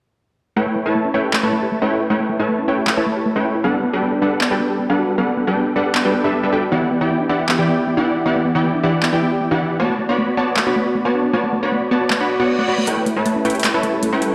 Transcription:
0.56 A3 E4 B4 C#5 G5
0.66 A3
0.76 A3
0.86 A3 E4 B4 C#5 A5
0.95 A3
1.05 C#4
1.14 A3 C#4 E4 B4 C#5 G5
1.24 G4
1.33 A3, clap
1.43 A3 E4 B4 C#5 A5
1.53 A3
1.63 G4
1.72 A3
1.82 A3 C#4 E4 B4 C#5 G5
1.91 E4
2.01 E4
2.10 A3 E4 B4 C#5 G5
2.20 A3
2.29 A3
2.39 A3 E4 B4 C#5 A5
2.49 A3
2.59 C#4
2.68 A3 C#4 E4 B4 C#5 G5
2.78 G4
2.87 A3, clap
2.97 A3 E4 B4 C#5 A5
3.06 A3
3.16 G4
3.26 A3
3.36 A3 C#4 E4 B4 C#5 G5
3.45 E4
3.55 E4
3.64 G3 B3 D4 A4 B4 F#5
3.74 B3
3.83 B3
3.93 G3 D4 F#4 A4 B4 G5
4.03 B3
4.13 D4
4.22 G3 D4 A4 B4 F#5
4.32 G4
4.41 B3, clap
4.51 G3 D4 F#4 A4 B4 G5
4.60 B3
4.70 G4
4.79 B3
4.89 G3 D4 A4 B4 F#5
4.99 F#4
5.09 F#4
5.18 G3 B3 D4 A4 B4 F#5
5.28 B3
5.37 B3
5.47 G3 D4 F#4 A4 B4 G5
5.56 B3
5.66 D4
5.76 G3 D4 A4 B4 F#5
5.86 G4
5.95 B3, clap
6.05 G3 D4 F#4 A4 B4 G5
6.14 B3
6.24 G3 D4 G4 A4 B4 E5
6.33 B3
6.43 G3 D4 A4 B4 E5
6.53 G3 D4 F#4 A4 B4 G5
6.63 F#4
6.72 E3 B3 E4 G4 D5 F#5
6.82 B3
6.91 B3
7.01 E3 E4 G4 D5 G5
7.10 B3
7.20 D4
7.29 E3 D4 E4 G4 D5 F#5
7.40 G4
7.49 B3, clap
7.59 E3 E4 G4 D5 G5
7.68 B3
7.78 G4
7.87 B3
7.97 E3 D4 E4 G4 D5 F#5
8.07 E4
8.17 E4
8.26 E3 B3 E4 G4 D5 F#5
8.36 B3
8.45 B3
8.55 E3 E4 G4 D5 G5
8.64 B3
8.74 D4
8.83 E3 D4 E4 G4 D5 F#5
8.94 G4
9.03 B3, clap
9.13 E3 E4 G4 D5 G5
9.22 B3
9.32 G4
9.41 B3
9.51 E3 D4 E4 G4 D5 F#5
9.60 E4
9.71 E4
9.80 A3 B3 F#4 C#5 D5 A5
9.90 A3
9.99 A3
10.09 B3 D4 F#4 C#5 D5 B5
10.18 A3
10.28 B3
10.37 B3 F#4 C#5 D5 A5
10.47 F#4
10.57 A3, clap
10.67 B3 D4 F#4 C#5 D5 B5
10.76 A3
10.86 F#4
10.95 A3
11.05 B3 F#4 C#5 D5 A5
11.14 D4
11.24 D4
11.33 A3 B3 F#4 C#5 D5 A5
11.44 A3
11.53 A3
11.63 B3 D4 F#4 C#5 D5 B5
11.72 A3
11.82 B3
11.91 B3 F#4 C#5 D5 A5
12.01 F#4
12.10 A3, clap, reverse cymbal
12.20 B3 D4 F#4 C#5 D5 B5
12.30 D5
12.40 B3 F#4 B4 C#5 D5 F#5
12.49 F#4
12.59 A3 B3 F#4 C#5 D5 F#5
12.68 B3 F#4 C#5 D5 B5
12.78 A3
12.87 G3 A3 C#4 E4 A4 B4 C#5 G5, closed hi-hat
12.97 A3
13.06 A3, closed hi-hat
13.16 A3 E4 B4 C#5 A5
13.26 A3, closed hi-hat
13.36 C#4
13.45 A3 C#4 E4 B4 C#5 G5, closed hi-hat
13.50 closed hi-hat
13.55 G4, closed hi-hat
13.60 closed hi-hat
13.64 A3, clap, closed hi-hat
13.74 A3 E4 B4 C#5 A5
13.83 A3, closed hi-hat
13.93 G4
14.03 A3, closed hi-hat
14.13 A3 C#4 E4 B4 C#5 G5
14.22 E4, closed hi-hat

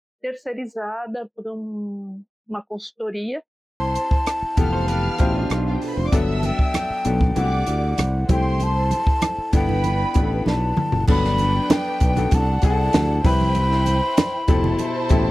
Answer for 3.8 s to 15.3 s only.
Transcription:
Already playing: C2 C4 E4 G4 C5 A5 C6
3.95 closed hi-hat
4.11 kick
4.26 cross-stick, closed hi-hat
4.42 muted fingered electric bass stroke
4.57 F1 E3 B3 G4 A4 F5 F6, kick, closed hi-hat
4.73 A4 C5
4.88 G4 B4, closed hi-hat
5.18 A1 B2 E4 F4 G4 C5, kick, closed hi-hat
5.35 D4 F4
5.50 B1, cross-stick, closed hi-hat
5.67 F4 F5
5.74 G4 G5
5.82 A4 A5, open hi-hat
5.89 B4 B5
5.97 F1 C5 C6
6.06 D5 D6
6.12 G1 F#3 B3 D4 A4 E5 E6, kick, closed hi-hat, muted conga
6.38 A5
6.43 G5, closed hi-hat, muted conga
6.59 kick
6.74 cross-stick, closed hi-hat, high conga
6.90 muted fingered electric bass stroke
7.05 B1 F#3 B3 D4 A4, closed hi-hat
7.20 kick, low conga
7.35 C2 A3 D4 E4 F#4 D5 F#5 D6, closed hi-hat, muted conga
7.44 G4
7.66 D2, closed hi-hat
7.98 C2, cross-stick, closed hi-hat, high conga
8.29 C2 A3 C4 E4 G4 C5 G5 C6, kick, closed hi-hat, high conga
8.60 A5, closed hi-hat, muted conga
8.91 closed hi-hat, muted conga
9.07 kick
9.22 cross-stick, closed hi-hat, high conga
9.38 muted fingered electric bass stroke
9.53 G1 B3 D4 E4 A4 B4 G5 B5, kick, closed hi-hat
9.69 low conga
9.84 closed hi-hat, muted conga
10.14 A1 B3 D4 E4 G4, kick, closed hi-hat, low conga
10.23 A4
10.46 B1 A5, snare, high conga
10.77 mid tom, high conga
10.92 F#1, floor tom
11.08 G1 F#3 B3 D4 A4 B4 G5 B5, kick, crash, muted conga
11.25 snare
11.38 closed hi-hat, muted conga
11.70 G5, snare, closed hi-hat, high conga
12.00 B1, kick, closed hi-hat
12.16 B3 D4 F#4 A4, closed hi-hat, low conga
12.31 C2 D4 A4 F#5 A5, kick, closed hi-hat, muted conga
12.62 C2 D4 E4 G4 G#4 A5, kick, closed hi-hat
12.70 A4
12.93 D2, snare, closed hi-hat, high conga
13.24 C2 C4 E4 G4 B4 C5 G5 B5, kick, open hi-hat, high conga
13.41 high conga
13.55 closed hi-hat, muted conga
13.71 snare
13.86 closed hi-hat, muted conga
14.17 snare, closed hi-hat, high conga
14.48 F1 B2 E4 G4 A4 C5 A5, kick, closed hi-hat
14.64 low conga
14.79 closed hi-hat, muted conga
15.09 A1 B2 E4 G4 A4, kick, closed hi-hat, muted conga, low conga

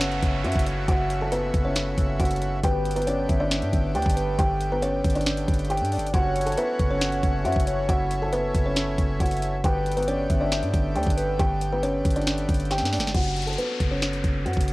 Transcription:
Already playing: F#1 C#3 A3 C#4 E4 F#4 C#5 F#5, downlifter
0.01 finger snap, snare, closed hi-hat
0.12 closed hi-hat
0.23 F#1, kick, closed hi-hat
0.44 F#2 F#4 E5 F#5, closed hi-hat
0.52 F#1, kick, closed hi-hat
0.59 closed hi-hat
0.66 C#5, closed hi-hat
0.88 F#1 F#4 F#5, kick, closed hi-hat
1.10 closed hi-hat
1.21 A4 A5
1.32 B3 B4, closed hi-hat
1.54 F#1, kick, closed hi-hat
1.65 C#4 C#5
1.76 finger snap, snare, closed hi-hat
1.98 F#1, kick, closed hi-hat
2.20 F#1 F#4 F#5, kick, closed hi-hat
2.25 closed hi-hat
2.31 closed hi-hat
2.36 closed hi-hat
2.42 closed hi-hat
2.63 G1 D3 B3 G4 B4 G5, kick, closed hi-hat
2.85 closed hi-hat
2.91 closed hi-hat
2.96 B3 B4, closed hi-hat
3.02 closed hi-hat
3.07 C#4 C#5 D5, closed hi-hat
3.29 G1 E5, kick, closed hi-hat
3.40 D4 D5
3.51 finger snap, snare, closed hi-hat
3.62 G2, closed hi-hat
3.73 G1, kick, closed hi-hat
3.95 D2 G4 D5 G5, closed hi-hat
4.02 G1, kick, closed hi-hat
4.09 closed hi-hat
4.16 B4, closed hi-hat
4.39 G1 G4 G5, kick, closed hi-hat
4.61 closed hi-hat
4.72 B3 B4
4.82 C#4 C#5, closed hi-hat
5.04 G1, kick, closed hi-hat
5.10 closed hi-hat
5.15 D4 D5, closed hi-hat
5.21 closed hi-hat
5.26 finger snap, snare, closed hi-hat
5.37 closed hi-hat
5.48 G1, kick, closed hi-hat
5.54 closed hi-hat
5.59 closed hi-hat
5.65 closed hi-hat
5.70 G4 G5, closed hi-hat
5.77 G2, closed hi-hat
5.85 closed hi-hat
5.92 D5, closed hi-hat, open hi-hat
5.97 G1, closed hi-hat
6.07 closed hi-hat
6.13 F#1 E3 A3 C#4 F#4 C#5 F#5, kick, closed hi-hat
6.36 closed hi-hat
6.41 closed hi-hat
6.46 A4 A5, closed hi-hat
6.52 closed hi-hat
6.57 B3 B4 E5, closed hi-hat
6.79 F#1 F#5, kick, closed hi-hat
6.91 C#4 C#5
7.01 finger snap, snare, closed hi-hat
7.12 closed hi-hat
7.23 F#1, kick, closed hi-hat
7.45 F#2 F#4 E5 F#5, closed hi-hat
7.52 F#1, kick, closed hi-hat
7.60 closed hi-hat
7.67 C#5, closed hi-hat
7.89 F#1 E4 F#4 F#5, kick, closed hi-hat
8.11 closed hi-hat
8.22 A4 A5
8.33 B3 B4, closed hi-hat
8.55 F#1, kick, closed hi-hat
8.66 C#4 C#5
8.76 finger snap, snare, closed hi-hat
8.98 F#1, kick, closed hi-hat
9.20 F#1 F#4 F#5, kick, closed hi-hat
9.26 closed hi-hat
9.31 closed hi-hat
9.37 closed hi-hat
9.42 closed hi-hat
9.64 G1 D3 A3 B3 G4 B4 G5, kick, closed hi-hat
9.86 closed hi-hat
9.92 closed hi-hat
9.97 B3 B4, closed hi-hat
10.03 closed hi-hat
10.08 C#4 C#5 D5, closed hi-hat
10.30 G1 E5, kick, closed hi-hat
10.41 D4 D5
10.52 finger snap, snare, closed hi-hat
10.63 G2, closed hi-hat
10.74 G1, kick, closed hi-hat
10.95 D2 G4 D5 G5, closed hi-hat
11.03 G1, kick, closed hi-hat
11.10 closed hi-hat
11.17 B4, closed hi-hat
11.39 G1 G4 G5, kick, closed hi-hat
11.61 closed hi-hat
11.73 B3 B4
11.83 C#4 C#5, closed hi-hat
12.05 G1, kick, closed hi-hat
12.11 closed hi-hat
12.16 D4 D5, closed hi-hat
12.22 closed hi-hat
12.27 finger snap, snare, closed hi-hat
12.38 closed hi-hat
12.49 G1, kick, closed hi-hat
12.54 closed hi-hat
12.60 closed hi-hat
12.65 closed hi-hat
12.71 G4 G5, snare, closed hi-hat
12.78 G2, snare, closed hi-hat
12.85 snare, closed hi-hat
12.93 D5, snare, closed hi-hat, open hi-hat
12.98 G1, snare, closed hi-hat
13.07 snare, closed hi-hat
13.14 F#1 F#4 F#5, kick, closed hi-hat, crash, downlifter
13.36 closed hi-hat
13.42 closed hi-hat
13.47 A4 A5, closed hi-hat
13.53 closed hi-hat
13.58 B3 B4, closed hi-hat
13.80 F#1, kick, closed hi-hat
13.91 C#4 C#5
14.02 finger snap, snare, closed hi-hat
14.13 closed hi-hat
14.24 F#1, kick, closed hi-hat
14.45 F#2 F#4 F#5, closed hi-hat
14.53 F#1, kick, closed hi-hat
14.61 closed hi-hat
14.68 closed hi-hat

